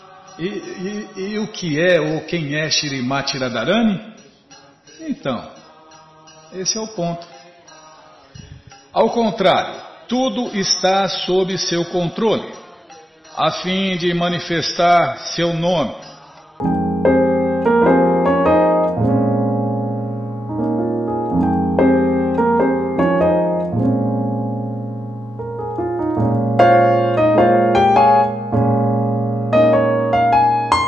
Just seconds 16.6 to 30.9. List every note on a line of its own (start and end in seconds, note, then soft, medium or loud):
16.61 19.01 F2 soft
16.61 19.01 D#3 soft
16.61 18.99 G#3 soft
16.65 19.03 G5 soft
17.05 17.61 C4 medium
17.05 17.62 G4 medium
17.05 17.62 G#4 medium
17.05 17.61 C5 medium
17.65 17.83 A#3 medium
17.65 17.84 A#4 medium
17.82 19.01 F3 soft
17.82 19.02 A#3 soft
17.82 19.03 F4 soft
17.82 17.86 B4 medium
17.86 18.25 C4 medium
17.86 18.25 G4 medium
17.86 18.25 G#4 medium
17.86 18.24 C5 medium
18.26 18.44 C#4 medium
18.26 18.44 C#5 medium
18.46 18.83 D#4 medium
18.46 18.83 G#4 medium
18.46 18.83 C5 medium
18.46 18.83 D#5 medium
18.97 21.35 A#2 medium
18.97 21.36 G#3 soft
19.04 21.38 C4 soft
19.08 20.58 C#4 medium
20.49 20.60 D#4 soft
20.58 21.37 A#3 soft
20.58 21.38 C#4 soft
20.58 21.38 D#4 soft
20.79 21.24 F4 soft
21.07 21.49 G#4 medium
21.31 23.75 F2 medium
21.31 22.95 D#3 soft
21.39 23.75 G#3 soft
21.39 23.81 G5 medium
21.79 22.34 C4 medium
21.79 22.34 G4 medium
21.79 22.34 G#4 medium
21.79 22.34 C5 medium
22.38 22.57 A#3 medium
22.38 22.56 A#4 medium
22.60 22.98 C4 medium
22.60 22.98 G4 medium
22.60 22.98 G#4 soft
22.60 22.98 C5 medium
22.96 23.78 D#3 soft
22.96 23.79 F3 soft
22.96 23.18 C#4 medium
22.96 23.79 F4 soft
22.96 23.18 C#5 medium
23.21 23.59 D#4 medium
23.21 23.59 G#4 soft
23.21 23.59 C5 soft
23.21 23.59 D#5 medium
23.72 26.15 A#2 soft
23.72 26.16 G#3 soft
23.80 26.19 C4 soft
23.80 26.20 C#4 soft
25.39 25.70 A#4 soft
25.59 25.96 G#4 soft
25.78 26.09 F4 medium
25.99 26.30 D#4 medium
26.17 28.51 A#2 soft
26.17 27.33 G#3 soft
26.21 28.52 C#4 soft
26.59 27.13 F4 medium
26.59 27.13 C5 medium
26.59 27.13 C#5 medium
26.59 27.13 F5 loud
27.17 27.36 D#4 medium
27.17 27.35 D#5 medium
27.35 28.52 G#3 soft
27.35 28.53 A#3 soft
27.35 27.75 F4 medium
27.35 27.75 C5 medium
27.35 27.75 C#5 medium
27.35 27.75 F5 medium
27.75 27.94 G4 medium
27.75 27.93 G5 loud
27.96 28.19 G#4 medium
27.96 28.20 C#5 medium
27.96 28.19 F5 medium
27.96 28.19 G#5 medium
28.52 30.87 A#2 medium
28.52 30.87 G#3 medium
28.52 29.52 C#4 medium
29.52 30.87 A#3 soft
29.52 30.87 C#4 soft
29.52 30.87 D#4 soft
29.52 29.72 D#5 medium
29.73 30.12 C#5 medium
30.13 30.32 F5 medium
30.33 30.72 G#5 medium
30.72 30.87 C6 loud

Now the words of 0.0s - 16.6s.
E, e, e, o que é ou quem é Shirimati Radharani? Então, esse é o ponto. Ao contrário, tudo está sob seu controle, a fim de manifestar seu nome,